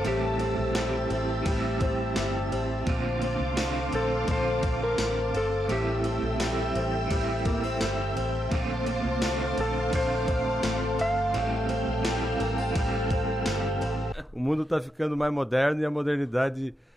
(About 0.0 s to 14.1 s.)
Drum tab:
RD |xxxxxxxx|xxxxxxxx|xxxxxxxx|xxxxxxxx|
TB |--x---x-|--x---x-|--x---x-|--x---x-|
SD |--o---o-|--o---o-|--o---o-|--o---o-|
BD |----oo--|o---oo--|----oo--|o---oo--|

RD |xxxxxxxx|
TB |--x---x-|
SD |--o---o-|
BD |----oo--|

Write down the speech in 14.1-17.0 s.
O mundo tá ficando mais moderno e a modernidade